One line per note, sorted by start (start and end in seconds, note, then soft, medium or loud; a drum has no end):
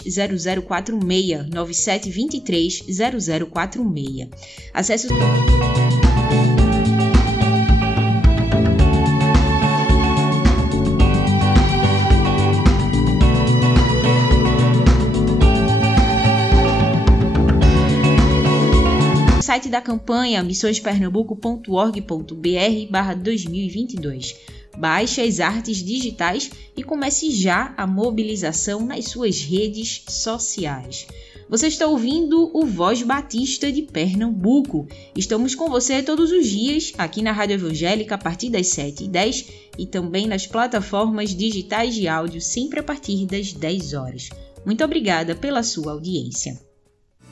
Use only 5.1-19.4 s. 5.10 6.31 D3 medium
5.10 6.31 A3 medium
5.10 6.31 B3 medium
5.10 6.32 F#4 medium
5.10 6.00 B4 medium
5.10 6.00 B5 medium
5.20 5.40 B2 medium
5.20 5.36 A3 medium
5.20 5.34 D4 medium
5.20 5.33 F#4 medium
5.20 closed hi-hat medium
5.20 low conga medium
5.34 muted clean electric guitar stroke soft
5.34 closed hi-hat soft
5.48 5.68 B1 medium
5.48 muted clean electric guitar stroke soft
5.48 kick medium
5.48 closed hi-hat medium
5.61 5.75 A3 medium
5.61 5.75 D4 medium
5.61 5.76 F#4 medium
5.61 closed hi-hat soft
5.75 5.96 B2 loud
5.75 5.88 A3 medium
5.75 5.88 D4 medium
5.75 5.89 F#4 medium
5.75 closed hi-hat medium
5.89 closed hi-hat soft
5.89 high conga medium
6.03 6.24 B1 medium
6.03 6.57 A4 medium
6.03 6.57 A5 medium
6.03 muted clean electric guitar stroke soft
6.03 kick loud
6.03 snare loud
6.03 clap medium
6.03 muted conga soft
6.16 6.29 A3 medium
6.16 6.30 D4 medium
6.16 6.29 F#4 medium
6.16 closed hi-hat medium
6.16 low conga medium
6.30 6.60 B2 medium
6.30 6.48 D3 medium
6.30 6.46 A3 medium
6.30 6.48 A3 medium
6.30 6.48 B3 medium
6.30 6.44 D4 medium
6.30 6.43 F#4 medium
6.30 6.48 F#4 medium
6.30 open hi-hat medium
6.30 low conga medium
6.44 muted clean electric guitar stroke medium
6.44 closed hi-hat soft
6.44 high conga medium
6.57 6.79 A1 medium
6.57 7.27 E3 medium
6.57 6.83 A3 medium
6.57 7.27 A3 medium
6.57 6.65 B3 medium
6.57 6.84 C#4 medium
6.57 8.21 G4 medium
6.57 6.84 G4 medium
6.57 7.27 G4 medium
6.57 8.21 G5 medium
6.57 kick medium
6.57 closed hi-hat medium
6.57 muted conga soft
6.66 7.31 C#4 medium
6.72 closed hi-hat soft
6.72 muted conga soft
6.72 high conga medium
6.85 7.07 A2 loud
6.85 closed hi-hat medium
6.99 7.12 A3 medium
6.99 7.12 C#4 medium
6.99 7.11 G4 medium
6.99 closed hi-hat medium
7.14 7.34 A1 medium
7.14 kick loud
7.14 snare loud
7.14 clap medium
7.14 muted conga soft
7.27 muted clean electric guitar stroke soft
7.27 closed hi-hat soft
7.27 muted conga soft
7.27 high conga soft
7.40 7.62 A2 medium
7.40 7.56 A3 medium
7.40 7.55 C#4 medium
7.40 7.53 G4 medium
7.40 closed hi-hat soft
7.40 low conga medium
7.54 muted clean electric guitar stroke soft
7.54 closed hi-hat soft
7.69 7.89 A1 medium
7.69 muted clean electric guitar stroke soft
7.69 kick medium
7.69 high tom soft
7.69 muted conga soft
7.82 7.94 A3 medium
7.82 7.95 C#4 medium
7.82 7.96 G4 medium
7.82 muted conga soft
7.95 8.17 A2 medium
7.95 8.08 A3 medium
7.95 8.09 C#4 medium
7.95 8.08 G4 medium
7.95 mid tom medium
8.09 muted clean electric guitar stroke soft
8.09 high conga medium
8.23 8.54 A1 loud
8.23 8.79 E4 medium
8.23 8.79 E5 medium
8.23 muted clean electric guitar stroke soft
8.23 kick loud
8.23 mid tom medium
8.23 muted conga soft
8.37 muted clean electric guitar stroke soft
8.37 mid tom medium
8.37 muted conga soft
8.37 low conga medium
8.51 8.73 A2 medium
8.51 8.69 E3 medium
8.51 8.69 A3 medium
8.51 8.69 C#4 medium
8.51 8.69 G4 loud
8.51 floor tom loud
8.51 low conga medium
8.65 muted clean electric guitar stroke soft
8.65 floor tom medium
8.65 high conga medium
8.78 9.00 D2 medium
8.78 9.47 D3 medium
8.78 9.48 A3 medium
8.78 9.05 A3 medium
8.78 9.48 C#4 medium
8.78 9.05 C#4 medium
8.78 10.98 F#4 medium
8.78 9.48 F#4 medium
8.78 9.06 F#4 medium
8.78 10.69 A4 medium
8.78 10.98 C#5 medium
8.78 10.69 A5 medium
8.78 10.98 C#6 medium
8.78 kick medium
8.78 closed hi-hat medium
8.93 closed hi-hat soft
8.93 muted conga soft
8.93 high conga medium
9.06 9.17 D3 medium
9.06 muted clean electric guitar stroke soft
9.06 closed hi-hat medium
9.20 9.31 D3 medium
9.20 9.34 A3 soft
9.20 9.33 C#4 medium
9.20 9.33 F#4 medium
9.20 closed hi-hat medium
9.35 9.55 D2 medium
9.35 kick loud
9.35 snare loud
9.35 clap medium
9.47 muted clean electric guitar stroke soft
9.47 closed hi-hat soft
9.47 high conga medium
9.62 9.83 D3 medium
9.62 9.78 A3 medium
9.62 9.76 C#4 medium
9.62 9.74 F#4 loud
9.62 open hi-hat medium
9.62 low conga medium
9.75 muted clean electric guitar stroke soft
9.75 snare soft
9.75 closed hi-hat soft
9.89 10.10 D2 medium
9.89 10.41 D3 medium
9.89 10.41 A3 medium
9.89 10.41 C#4 medium
9.89 10.41 F#4 medium
9.89 muted clean electric guitar stroke soft
9.89 kick medium
9.89 closed hi-hat medium
9.89 muted conga soft
10.04 10.16 A3 medium
10.04 10.17 C#4 medium
10.04 10.17 F#4 medium
10.04 closed hi-hat soft
10.04 muted conga soft
10.16 10.38 D3 medium
10.16 10.29 A3 medium
10.16 10.30 C#4 medium
10.16 10.30 F#4 medium
10.16 closed hi-hat medium
10.32 closed hi-hat soft
10.32 high conga medium
10.45 10.66 D2 medium
10.45 muted clean electric guitar stroke soft
10.45 kick loud
10.45 snare loud
10.45 clap medium
10.58 muted clean electric guitar stroke soft
10.58 closed hi-hat soft
10.58 muted conga soft
10.58 low conga medium
10.71 10.93 F#1 medium
10.71 10.90 D3 medium
10.71 10.90 A3 medium
10.71 10.90 C#4 medium
10.71 10.90 F#4 medium
10.71 closed hi-hat medium
10.85 muted clean electric guitar stroke soft
10.85 closed hi-hat soft
10.85 high conga medium
10.99 11.21 G1 medium
10.99 11.68 D3 medium
10.99 11.69 G3 medium
10.99 11.25 B3 medium
10.99 11.69 B3 medium
10.99 11.26 D4 medium
10.99 11.26 F#4 medium
10.99 13.19 G4 medium
10.99 12.90 G4 loud
10.99 11.69 G4 medium
10.99 13.19 G5 medium
10.99 12.90 G5 loud
10.99 15.38 B5 medium
10.99 kick medium
10.99 closed hi-hat medium
10.99 muted conga soft
11.14 closed hi-hat soft
11.14 muted conga soft
11.14 high conga medium
11.27 11.38 G2 medium
11.27 muted clean electric guitar stroke soft
11.27 closed hi-hat medium
11.41 11.52 G2 loud
11.41 11.55 B3 soft
11.41 11.54 D4 medium
11.41 11.54 F#4 medium
11.41 closed hi-hat medium
11.56 11.76 G1 loud
11.56 kick loud
11.56 snare loud
11.56 clap medium
11.68 muted clean electric guitar stroke soft
11.68 closed hi-hat soft
11.68 high conga medium
11.83 12.04 G2 medium
11.83 11.99 B3 medium
11.83 11.98 D4 medium
11.83 11.96 F#4 medium
11.83 open hi-hat medium
11.83 low conga medium
11.97 muted clean electric guitar stroke soft
11.97 snare soft
11.97 closed hi-hat soft
12.10 12.31 G1 medium
12.10 12.62 D3 medium
12.10 12.62 G3 medium
12.10 12.62 B3 medium
12.10 12.18 E4 medium
12.10 muted clean electric guitar stroke soft
12.10 kick loud
12.10 closed hi-hat medium
12.10 muted conga soft
12.18 12.66 G4 medium
12.25 12.38 B3 medium
12.25 12.39 D4 medium
12.25 12.40 F#4 medium
12.25 closed hi-hat soft
12.38 12.59 G2 medium
12.38 12.51 B3 medium
12.38 12.51 D4 medium
12.38 12.51 F#4 medium
12.38 closed hi-hat medium
12.52 muted clean electric guitar stroke medium
12.52 closed hi-hat soft
12.52 high conga medium
12.66 12.86 G1 medium
12.66 muted clean electric guitar stroke soft
12.66 kick loud
12.66 snare loud
12.66 clap loud
12.79 muted clean electric guitar stroke soft
12.79 closed hi-hat medium
12.79 low conga medium
12.93 13.14 A#1 medium
12.93 13.10 D3 medium
12.93 13.10 G3 medium
12.93 13.11 B3 medium
12.93 13.11 D4 medium
12.93 closed hi-hat medium
13.06 muted clean electric guitar stroke soft
13.06 closed hi-hat soft
13.06 high conga medium
13.19 13.42 B1 medium
13.19 13.89 D3 medium
13.19 13.89 A3 medium
13.19 13.47 A3 medium
13.19 13.89 B3 medium
13.19 13.47 D4 medium
13.19 13.89 F#4 medium
13.19 13.48 F#4 medium
13.19 15.40 A4 medium
13.19 15.11 B4 medium
13.19 15.40 D5 medium
13.19 15.11 B5 loud
13.19 kick loud
13.19 closed hi-hat medium
13.19 muted conga soft
13.34 closed hi-hat soft
13.34 muted conga soft
13.34 high conga medium
13.47 13.59 B2 loud
13.47 muted clean electric guitar stroke soft
13.47 closed hi-hat medium
13.61 13.72 B2 loud
13.61 13.76 A3 medium
13.61 13.75 D4 medium
13.61 13.75 F#4 medium
13.61 closed hi-hat medium
13.76 13.97 B1 loud
13.76 kick loud
13.76 snare loud
13.76 clap medium
13.76 muted conga soft
13.89 muted clean electric guitar stroke medium
13.89 closed hi-hat soft
13.89 high conga medium
14.03 14.24 B2 loud
14.03 14.19 A3 medium
14.03 14.18 D4 medium
14.03 14.16 F#4 loud
14.03 open hi-hat medium
14.03 low conga medium
14.17 muted clean electric guitar stroke soft
14.17 snare soft
14.17 closed hi-hat soft
14.30 14.52 B1 loud
14.30 14.82 D3 medium
14.30 14.82 A3 medium
14.30 14.83 B3 medium
14.30 14.83 F#4 loud
14.30 muted clean electric guitar stroke soft
14.30 kick medium
14.30 closed hi-hat medium
14.45 14.58 A3 medium
14.45 14.59 D4 medium
14.45 14.60 F#4 medium
14.45 closed hi-hat soft
14.45 muted conga soft
14.58 14.79 B2 medium
14.58 14.71 A3 medium
14.58 14.72 D4 medium
14.58 14.72 F#4 medium
14.58 closed hi-hat medium
14.73 muted clean electric guitar stroke medium
14.73 closed hi-hat soft
14.73 high conga medium
14.86 15.07 B1 medium
14.86 muted clean electric guitar stroke soft
14.86 kick loud
14.86 snare loud
14.86 clap medium
14.86 muted conga soft
15.00 muted clean electric guitar stroke soft
15.00 closed hi-hat soft
15.00 muted conga soft
15.00 low conga medium
15.13 15.35 G#1 medium
15.13 15.31 D3 medium
15.13 15.31 A3 medium
15.13 15.31 B3 medium
15.13 15.31 F#4 medium
15.13 closed hi-hat medium
15.27 muted clean electric guitar stroke soft
15.27 closed hi-hat soft
15.27 high conga medium
15.41 15.62 A1 loud
15.41 16.10 E3 medium
15.41 15.67 A3 medium
15.41 16.10 A3 medium
15.41 15.67 C#4 loud
15.41 16.10 C#4 medium
15.41 17.59 G4 medium
15.41 17.31 G4 medium
15.41 15.68 G4 loud
15.41 16.11 G4 medium
15.41 17.60 C#5 medium
15.41 17.31 G5 loud
15.41 17.59 A5 medium
15.41 kick loud
15.41 closed hi-hat medium
15.55 closed hi-hat soft
15.55 muted conga soft
15.55 high conga medium
15.68 15.79 A2 medium
15.68 closed hi-hat medium
15.83 15.93 A2 loud
15.83 15.96 A3 medium
15.83 15.96 C#4 medium
15.83 15.95 G4 medium
15.83 closed hi-hat medium
15.97 16.18 A1 medium
15.97 kick loud
15.97 snare loud
15.97 clap medium
15.97 muted conga soft
16.10 muted clean electric guitar stroke medium
16.10 closed hi-hat soft
16.10 high conga medium
16.24 16.45 A2 medium
16.24 16.40 A3 medium
16.24 16.38 C#4 medium
16.24 16.37 G4 loud
16.24 closed hi-hat medium
16.24 low conga medium
16.38 muted clean electric guitar stroke soft
16.38 closed hi-hat soft
16.51 16.81 A1 loud
16.51 17.03 E3 medium
16.51 17.04 A3 medium
16.51 17.04 C#4 medium
16.51 17.04 G4 medium
16.51 muted clean electric guitar stroke soft
16.51 kick medium
16.51 snare medium
16.65 16.77 A3 medium
16.65 16.78 C#4 medium
16.65 16.79 G4 medium
16.65 snare soft
16.65 muted conga soft
16.78 17.00 A2 medium
16.78 16.91 A3 medium
16.78 16.92 C#4 medium
16.78 16.92 G4 medium
16.78 high tom medium
16.93 muted clean electric guitar stroke medium
16.93 high tom medium
16.93 high conga medium
17.06 17.28 A1 medium
17.06 muted clean electric guitar stroke soft
17.06 kick loud
17.06 mid tom medium
17.06 muted conga soft
17.20 muted clean electric guitar stroke medium
17.20 mid tom medium
17.20 muted conga soft
17.20 low conga medium
17.34 17.55 C#2 medium
17.34 17.52 E3 medium
17.34 17.52 A3 medium
17.34 17.52 C#4 medium
17.34 17.52 G4 medium
17.34 floor tom loud
17.48 muted clean electric guitar stroke soft
17.48 floor tom loud
17.48 high conga medium
17.61 17.83 D2 medium
17.61 17.88 D3 medium
17.61 17.87 A3 medium
17.61 17.88 A3 medium
17.61 17.88 C#4 medium
17.61 17.88 F#4 medium
17.61 19.41 F#4 medium
17.61 17.88 F#4 loud
17.61 18.97 B4 medium
17.61 19.41 C#5 medium
17.61 18.97 B5 medium
17.61 19.41 C#6 medium
17.61 kick loud
17.61 crash medium
17.61 muted conga soft
17.75 closed hi-hat soft
17.75 high conga medium
17.89 18.00 D3 medium
17.89 muted clean electric guitar stroke soft
17.89 closed hi-hat medium
18.03 18.38 D3 medium
18.03 18.14 D3 medium
18.03 18.38 A3 medium
18.03 18.17 A3 medium
18.03 18.38 C#4 medium
18.03 18.16 C#4 medium
18.03 18.16 F#4 medium
18.03 18.38 F#4 loud
18.03 closed hi-hat medium
18.18 18.38 D2 loud
18.18 kick loud
18.18 snare loud
18.18 clap medium
18.31 muted clean electric guitar stroke soft
18.31 closed hi-hat soft
18.31 muted conga soft
18.45 18.66 D3 loud
18.45 18.60 A3 medium
18.45 18.59 C#4 medium
18.45 18.58 F#4 medium
18.45 open hi-hat medium
18.45 low conga medium
18.59 19.27 D3 medium
18.59 19.27 A3 medium
18.59 19.28 C#4 medium
18.59 18.66 E4 medium
18.59 muted clean electric guitar stroke medium
18.59 snare soft
18.59 closed hi-hat soft
18.67 19.31 F#4 medium
18.72 18.93 D2 loud
18.72 muted clean electric guitar stroke soft
18.72 kick medium
18.72 closed hi-hat medium
18.85 18.98 A3 medium
18.85 19.00 C#4 medium
18.85 19.00 F#4 medium
18.85 muted conga soft
19.00 19.10 D3 medium
19.00 19.12 A3 medium
19.00 19.13 C#4 medium
19.00 19.12 F#4 medium
19.00 19.41 A4 medium
19.00 19.41 A5 medium
19.00 closed hi-hat medium
19.14 19.24 D3 loud
19.14 muted clean electric guitar stroke medium
19.14 closed hi-hat soft
19.14 high conga medium
19.27 19.41 D2 loud
19.27 muted clean electric guitar stroke soft
19.27 kick loud
19.27 snare loud
19.27 clap medium
19.27 muted conga soft